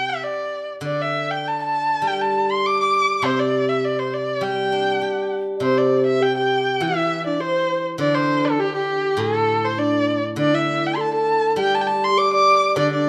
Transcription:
Already playing: guzheng C3, erhu G5
0.09 erhu E5
0.24 erhu D5
0.81 guzheng D3
0.86 erhu D5
1.02 erhu E5
1.31 erhu G5
1.48 erhu A5
1.63 erhu A5
2.02 guzheng G3
2.07 erhu G5
2.21 erhu A5
2.51 erhu C6
2.66 erhu D6
2.80 erhu D6
3.22 guzheng C3, erhu C5
3.39 erhu D5
3.69 erhu E5
3.85 erhu D5
3.99 erhu C5
4.14 erhu D5
4.41 guzheng G3, erhu G5
4.72 guzheng D4
5.01 guzheng G4
5.56 xiao D5
5.60 guzheng C3, erhu C5, xiao C5
5.78 erhu D5
6.07 erhu E5
6.21 xiao G4, erhu G5
6.37 xiao G4, erhu G5
6.80 guzheng E3, xiao E4, erhu E5
6.89 xiao G4
6.96 xiao E4
7.23 xiao D4 E4, erhu D5
7.41 xiao C5, erhu C5
7.98 guzheng D3, xiao D4, erhu D5
8.15 erhu C5
8.45 erhu A4
8.59 xiao G4, erhu G4
8.74 xiao G4, erhu G4
9.17 guzheng A2, xiao A4, erhu A4
9.65 erhu C5
9.77 xiao D4, erhu D5
10.36 guzheng D3, xiao D4, erhu D5
10.54 xiao E4, erhu E5
10.86 erhu G5
10.96 xiao A4, erhu C6
11.01 erhu A5
11.13 xiao A4, erhu A5
11.56 guzheng G3, xiao G4, erhu G5
11.75 erhu A5
11.81 erhu G5
11.87 erhu A5
12.04 erhu C6
12.18 xiao D5, erhu D6
12.33 xiao D5, erhu D6
12.76 guzheng D3, xiao D4, erhu D5
12.93 xiao D4, erhu D5

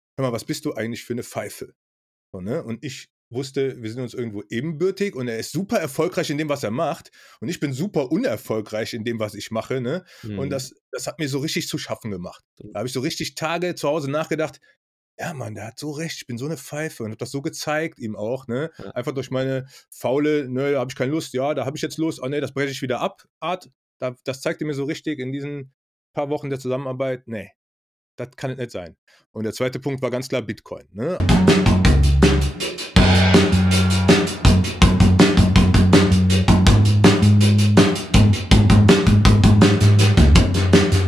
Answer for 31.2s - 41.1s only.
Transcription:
Already playing: fingered electric bass F#2
31.29 fingered electric bass F#3, kick, snare, closed hi-hat
31.47 snare, closed hi-hat
31.66 fingered electric bass F#2, kick, closed hi-hat
31.85 fingered electric bass C#2, kick, closed hi-hat
32.03 closed hi-hat
32.22 snare, closed hi-hat
32.41 closed hi-hat
32.60 closed hi-hat
32.78 closed hi-hat
32.96 fingered electric bass F#2, kick, crash
33.15 closed hi-hat
33.34 snare, closed hi-hat
33.52 fingered electric bass F#2, closed hi-hat
33.71 closed hi-hat
33.90 closed hi-hat
34.08 snare, closed hi-hat
34.27 closed hi-hat
34.45 fingered electric bass F#2, kick, closed hi-hat
34.64 closed hi-hat
34.81 fingered electric bass F#2, kick, closed hi-hat
35.00 fingered electric bass F#2, kick, closed hi-hat
35.19 snare, closed hi-hat
35.37 fingered electric bass F#2, kick, closed hi-hat
35.56 fingered electric bass F#2, kick, closed hi-hat
35.74 fingered electric bass F#2, kick, closed hi-hat
35.93 snare, closed hi-hat
36.10 fingered electric bass F#2, closed hi-hat
36.30 closed hi-hat
36.48 fingered electric bass F#2, kick, closed hi-hat
36.67 fingered electric bass G#2, kick, closed hi-hat
36.85 closed hi-hat
37.04 snare, closed hi-hat
37.22 fingered electric bass G#2, closed hi-hat
37.41 closed hi-hat
37.58 closed hi-hat
37.77 snare, closed hi-hat
37.95 closed hi-hat
38.14 fingered electric bass G#2, kick, closed hi-hat
38.33 closed hi-hat
38.51 fingered electric bass G#2, kick, closed hi-hat
38.70 fingered electric bass G#2, kick, closed hi-hat
38.88 snare, closed hi-hat
39.07 fingered electric bass G#2, kick, closed hi-hat
39.25 fingered electric bass G#2, kick, closed hi-hat
39.44 fingered electric bass G#2, kick, closed hi-hat
39.61 snare, closed hi-hat
39.81 fingered electric bass G#2, snare, closed hi-hat
39.99 snare, closed hi-hat
40.17 fingered electric bass C#2, kick, snare, closed hi-hat
40.35 fingered electric bass F#2, kick, closed hi-hat
40.54 snare, closed hi-hat
40.73 snare, closed hi-hat
40.92 fingered electric bass F#2, snare, closed hi-hat

